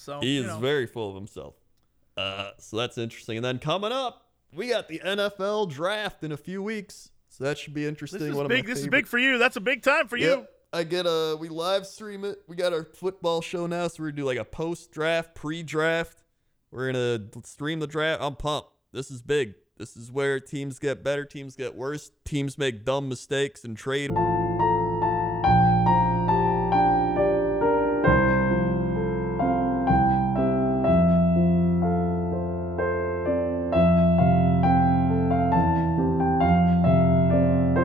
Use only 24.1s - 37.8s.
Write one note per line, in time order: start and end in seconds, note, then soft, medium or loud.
24.10 25.42 A1 soft
24.10 25.48 F3 soft
24.10 24.43 A4 soft
24.10 25.49 F5 medium
24.16 24.87 F4 soft
24.16 24.60 A5 medium
24.59 25.30 A4 soft
24.59 25.03 A#5 medium
25.02 25.46 F4 soft
25.02 25.45 A5 medium
25.44 28.03 A#1 soft
25.44 25.87 G5 medium
25.86 26.57 F3 soft
25.86 26.30 A#5 medium
26.28 27.01 G4 soft
26.28 26.73 A5 medium
26.72 27.45 D4 soft
26.72 27.18 G5 medium
27.16 27.89 G4 soft
27.16 27.62 D5 medium
27.61 28.07 D4 soft
27.61 28.06 A#4 medium
28.04 29.85 C2 soft
28.04 29.40 C5 medium
28.50 29.23 F3 soft
28.96 29.70 A4 soft
29.39 29.89 C4 soft
29.39 29.88 F5 medium
29.87 30.84 C2 soft
29.87 30.37 G5 medium
30.36 30.83 C4 soft
30.36 30.83 G4 soft
30.36 30.83 E5 medium
30.84 33.71 F2 soft
30.84 31.84 E5 medium
31.36 32.14 F3 soft
31.82 32.61 A4 soft
31.82 32.79 F5 soft
32.32 32.77 C5 soft
32.78 33.57 A4 soft
32.78 33.27 C5 medium
33.25 33.75 C4 soft
33.25 33.74 D5 medium
33.72 35.50 F2 soft
33.72 34.19 E5 medium
34.18 34.92 C3 soft
34.18 34.64 F5 medium
34.63 35.37 C4 soft
34.63 35.31 G5 medium
35.10 35.54 A4 soft
35.31 35.54 F5 medium
35.52 36.40 E2 soft
35.52 36.19 A5 medium
35.97 36.38 C4 soft
35.97 36.39 G4 soft
36.20 36.43 G5 medium
36.40 37.84 F2 soft
36.40 36.86 F5 medium
36.84 37.59 C3 soft
36.84 37.31 E5 medium
37.30 37.84 C4 soft
37.30 37.77 D5 medium
37.76 37.84 F4 soft
37.76 37.84 C5 medium